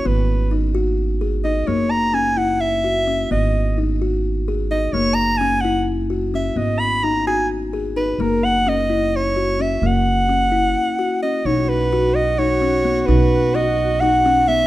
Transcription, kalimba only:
X:1
M:7/8
L:1/8
Q:1/4=129
K:F#mix
V:1 name="Kalimba"
B,2 D F2 G D | A,2 C E2 F C | B,2 D F2 G D | A,2 C E2 F C |
B,2 D F2 G D | A,2 C E2 F C | A,2 C E2 F C | D2 F2 D C B, |
D2 F2 D C B, |]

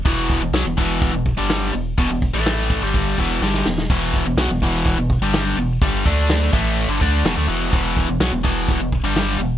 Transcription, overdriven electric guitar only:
X:1
M:4/4
L:1/16
Q:1/4=125
K:Em
V:1 name="Overdriven electric guitar" clef=bass
[E,,B,,E,]3 [E,,B,,] [B,,F,] [E,,B,,] [E,,B,,E,]3 [E,,B,,]2 [G,,D,G,]3 [E,,B,,]2 | [E,,B,,] [E,,B,,]2 [A,,E,A,]4 [G,,D,G,]3 [E,,B,,E,]2 [G,,D,G,]2 [E,,B,,]2 | [E,,B,,E,]3 [E,,B,,] [B,,F,] [E,,B,,] [E,,B,,E,]3 [E,,B,,]2 [G,,D,G,]3 [E,,B,,]2 | [G,,D,G,]2 [D,A,D]4 [A,,E,A,]3 [G,,D,] [D,A,D]2 [E,,B,,] [D,A,] [E,,B,,E,]2 |
[E,,B,,E,]3 [E,,B,,] [B,,F,] [E,,B,,] [E,,B,,E,]3 [E,,B,,]2 [G,,D,G,]3 [E,,B,,]2 |]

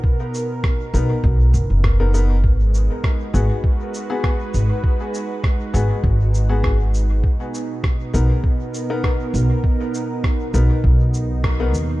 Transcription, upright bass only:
X:1
M:4/4
L:1/16
Q:"Swing 16ths" 1/4=100
K:B
V:1 name="Upright bass" clef=bass
z6 B,,, z B,,,2 F,,, F,,,4- F,,, | G,,,3 z3 G,,, z6 z G,,, z | z6 G,,, z G,,,8 | z6 B,,, z6 z B,,, z |
z6 B,,, z B,,,6 D,,2 |]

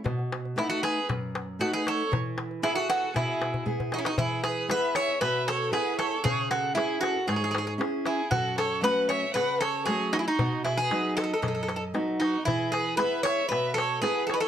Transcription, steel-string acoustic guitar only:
X:1
M:4/4
L:1/8
Q:1/4=116
K:E
V:1 name="Steel-string acoustic guitar"
B,,2 [A,B,D]2 F,,2 [A,B,D]2 | E,2 [B,EG]2 B,,2 [B,EG]2 | E,2 [B,EG]2 B,,2 [B,EG]2 | C,2 [CEG]2 G,,2 [CEG]2 |
F,,2 [F,A,C]2 C,2 [F,A,C]2 | B,,2 [F,B,D]2 F,,2 [F,B,D]2 | E,2 [B,EG]2 B,,2 [B,EG]2 |]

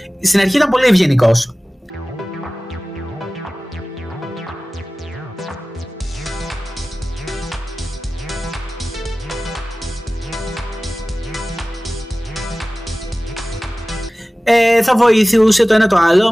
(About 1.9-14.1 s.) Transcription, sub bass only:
X:1
M:4/4
L:1/16
Q:"Swing 16ths" 1/4=118
K:Em
V:1 name="Sub bass" clef=bass
z16 | z16 | z2 E,,, z3 E,,, D,,, z2 E,,, z3 E,,, z | z2 E,,, z3 E,,, D,,, z2 E,,, z3 E,,, z |
z2 E,,, z3 E,,, D,,, z2 E,,, z3 E,,, z | z2 E,,, z3 E,,, D,,, z2 E,,, z3 E,,, z |]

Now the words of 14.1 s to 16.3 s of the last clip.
Ε, θα βοηθούσε το ένα το άλλο.